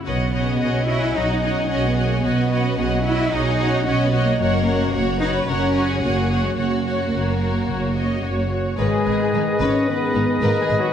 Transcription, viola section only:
\new Staff \with { instrumentName = "Viola section" } { \time 4/4 \key gis \minor \tempo 4 = 110 <fis' cis''>8 <fis' cis''>8 <fis' cis''>8 <fis' cis''>8 <fis' cis''>8 <fis' cis''>8 <fis' cis''>8 <fis' cis''>8 | <fis' cis''>8 <fis' cis''>8 <fis' cis''>8 <fis' cis''>8 <fis' cis''>8 <fis' cis''>8 <fis' cis''>8 <fis' cis''>8 | <fis' cis''>8 <fis' cis''>8 <fis' cis''>8 <fis' cis''>8 <fis' cis''>8 <fis' cis''>8 <fis' cis''>8 <fis' cis''>8 | <fis' cis''>8 <fis' cis''>8 <fis' cis''>8 <fis' cis''>8 <fis' cis''>8 <fis' cis''>8 <fis' cis''>8 <fis' cis''>8 |
gis4. cis'8 b4 \tuplet 3/2 { ais8 gis8 fis8 } | }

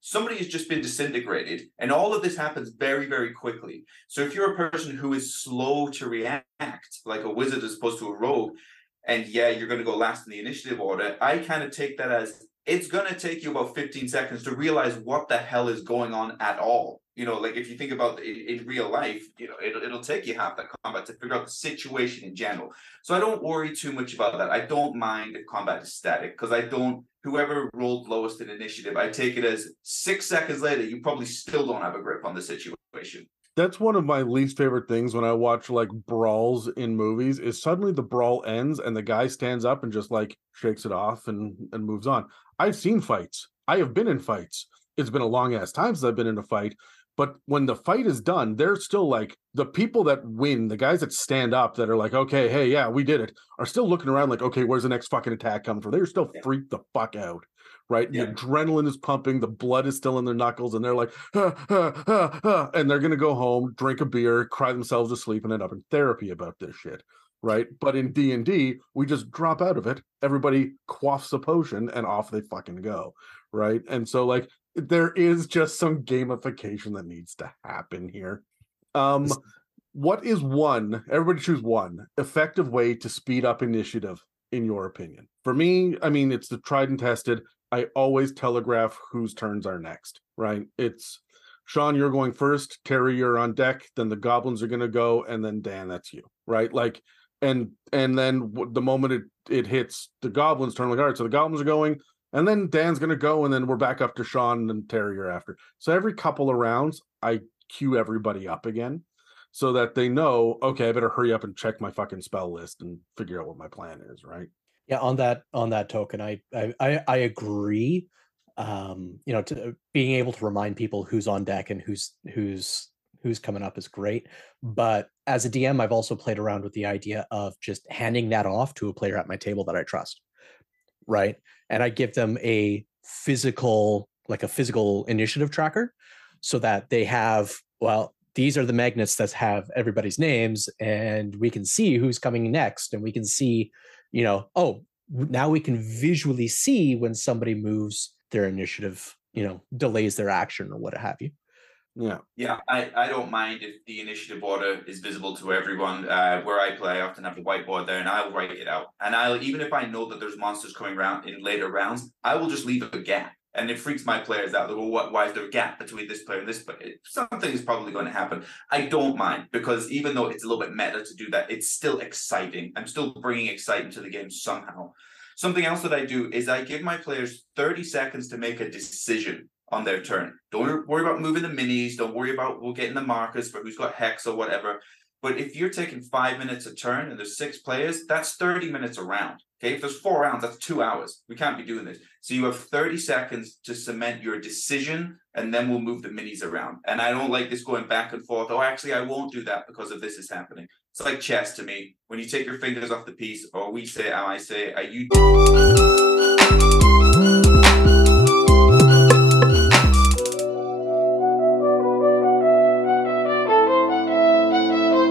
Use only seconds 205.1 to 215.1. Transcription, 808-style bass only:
\new Staff \with { instrumentName = "808-style bass" } { \clef bass \time 4/4 \key b \phrygian \tempo 4 = 144 g,,4~ g,,16 b,16 g,,16 r4. g,,8. | c,8. g8. c,16 c,8. c,8. c16 r8 | c,8 c16 c4.~ c16 d,16. c16. c,8. | r1 |
r1 | r1 | }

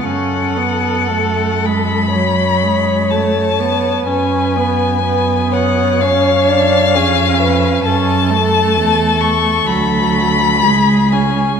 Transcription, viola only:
\new Staff \with { instrumentName = "Viola" } { \time 4/4 \key fis \minor \tempo 4 = 63 cis'8 b8 a8 gis8 fis8 gis8 a8 b8 | cis'8 b8 b4 cis'8 d'8 cis'4 | cis'8 a4. fis4 gis8 cis'8 | }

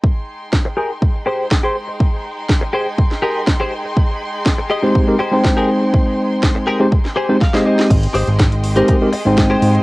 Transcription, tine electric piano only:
\new Staff \with { instrumentName = "Tine electric piano" } { \time 4/4 \key aes \major \tempo 4 = 122 r1 | r1 | r4. r16 <aes c' ees' g' c''>8 <aes c' ees' g' bes'>16 r16 <aes c' ees' c'' g''>4~ <aes c' ees' c'' g''>16~ | <aes c' ees' c'' g''>4.~ <aes c' ees' c'' g''>16 <aes c' ees' g' c''>16 r8. <aes c' ees' g' c''>16 r16 <aes c' ees' g' ees''>8. |
r4. r16 <aes c' ees' g' c''>8 <aes c' ees' g' bes'>16 r16 <aes c' ees' c'' g''>4~ <aes c' ees' c'' g''>16 | }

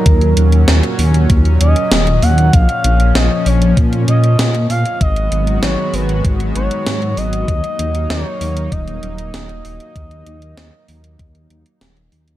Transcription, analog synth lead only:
\new Staff \with { instrumentName = "Analog synth lead" } { \time 4/4 \key ees \minor \tempo 4 = 97 bes'4. r4 ees''4 ges''8 | f''4 ees''8 des''8 r8 ees''4 f''8 | ees''4 des''8 ces''8 r8 des''4 ees''8~ | ees''4 des''4 ees''2~ |
ees''2. r4 | }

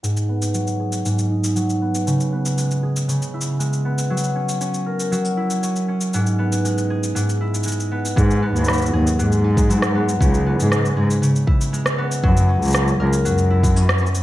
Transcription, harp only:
\new Staff \with { instrumentName = "Harp" } { \time 4/4 \key gis \minor \tempo 4 = 118 gis,8 b8 fis8 gis'8 gis,8 dis'8 fis8 b8 | cis8 b8 gis8 gis'8 cis8 e'8 gis8 b8 | fis8 cis'8 cis'8 ais'8 fis8 e'8 cis'8 cis'8 | gis,8 b8 gis8 gis'8 gis,8 e'8 gis8 b8 |
gis,8 b8 fis8 gis'8 gis,8 dis'8 fis8 b8 | cis8 b8 gis8 gis'8 cis8 e'8 gis8 b8 | fis8 cis'8 cis'8 ais'8 fis8 e'8 cis'8 cis'8 | }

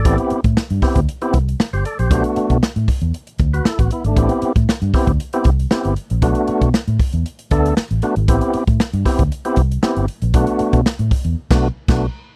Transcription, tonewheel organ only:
\new Staff \with { instrumentName = "Tonewheel organ" } { \time 4/4 \key a \dorian \tempo 4 = 117 << { <a' d''>16 r2. <g' c''>16 <a' d''>16 <g' c''>16~ | <g' c''>16 r2 r8 <fis' b'>16 <e' a'>16 <b fis'>16 <b e'>16 <a d'>16~ | <a d'>16 r2. r8. | r1 |
r1 | r1 | } \\ { <b c' e' g'>8. r8. <b c' e' g'>16 r8 <b c' e' g'>16 r4. | <a b d' fis'>4 r2. | <b c' e' g'>8. r8. <b c' e' g'>16 r8 <b c' e' g'>16 r8 <b c' e' g'>8 r8 | <a b d' fis'>4 r4. <a b d' a'>8 r8 <a b d' fis'>16 r16 |
<b c' e' g'>8. r8. <b c' e' g'>16 r8 <b c' e' g'>16 r8 <b c' e' g'>8 r8 | <a b d' fis'>4 r4 r16 <a b d' fis'>8 r16 <a b d' fis'>8 r8 | } >> }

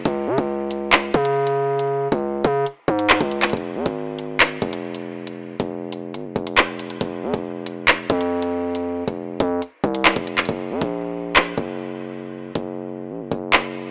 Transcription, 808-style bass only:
\new Staff \with { instrumentName = "808-style bass" } { \clef bass \time 4/4 \key f \phrygian \tempo 4 = 138 des,8 des16 des,4.~ des,16 des4.~ | des8. des,8. des8 r8 aes,8. des,8. | f,,8 f,16 aes,,4.~ aes,,16 f,,4.~ | f,,8. f,,4~ f,,16 aes,,16 f,,16 f,,4. |
f,,8 f,16 f,,4.~ f,,16 f,4.~ | f,8. f,,8. f,8 r8 c,8. f,,8. | ges,,8 ges,16 bes,,4.~ bes,,16 ges,,4.~ | ges,,8. ges,,4~ ges,,16 bes,,16 ges,,16 ges,,4. | }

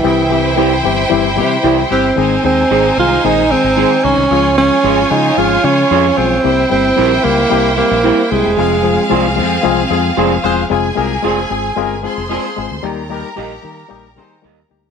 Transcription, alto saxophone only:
\new Staff \with { instrumentName = "Alto saxophone" } { \time 4/4 \key f \minor \tempo 4 = 113 e4. r2 c'8~ | c'8 c'4 f'8 ees'8 c'4 des'8~ | des'8 des'4 ees'8 f'8 des'4 c'8~ | c'8 c'4 bes4 bes4 aes8~ |
aes4. r2 r8 | r1 | r1 | }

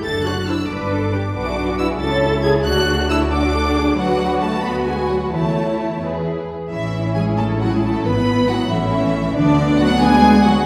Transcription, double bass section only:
\new Staff \with { instrumentName = "Double bass section" } { \clef bass \time 6/8 \key g \lydian \tempo 4. = 91 fis,,4. g,,4. | \key a \major b,,4. cis,4. | d,2. | d,2. |
e,4. e,4 r8 | a,,2. | gis,,4. a,,4. | d,2. | }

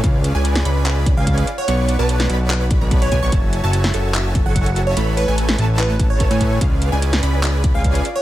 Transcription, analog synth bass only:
\new Staff \with { instrumentName = "Analog synth bass" } { \clef bass \time 4/4 \key cis \phrygian \tempo 4 = 146 cis,8. cis,8. cis,4~ cis,16 cis,8. r8 | b,,8. b,,8. b,,4~ b,,16 b,,8. b,,16 b,,16 | fis,,8. fis,,8. fis,,4~ fis,,16 fis,,4~ fis,,16 | a,,8. a,,8. a,,4.~ a,,16 a,8. |
cis,8. cis,8. cis,4~ cis,16 cis,8. r8 | }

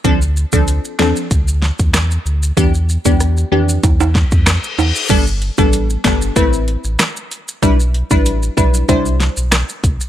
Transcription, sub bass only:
\new Staff \with { instrumentName = "Sub bass" } { \clef bass \time 4/4 \key e \phrygian \tempo 4 = 95 d,8. d,8 r16 e,16 r16 d,8. e,8. d,8 | e,8. e,8. f,8 e,8. f,8 r16 e,16 r16 | g,,8. a,,8. g,,8 a,,8. a,,16 r4 | b,,8. a,,8. b,,8 c,8. b,,8 r16 c,16 r16 | }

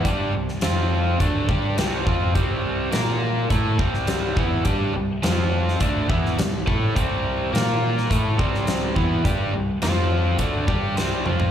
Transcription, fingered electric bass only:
\new Staff \with { instrumentName = "Fingered electric bass" } { \clef bass \time 4/4 \key c \mixolydian \tempo 4 = 104 g,8 c,8 f,4 d,8 g,8 c,8 f,8 | c,4 bes,4 a,8 c,4 e,8 | g,8 c,8 f,4 d,8 e,8 c,8 a,8 | c,4 bes,4 a,8 c,4 e,8 |
g,8 c,8 f,4 d,8 g,8 c,8 f,8 | }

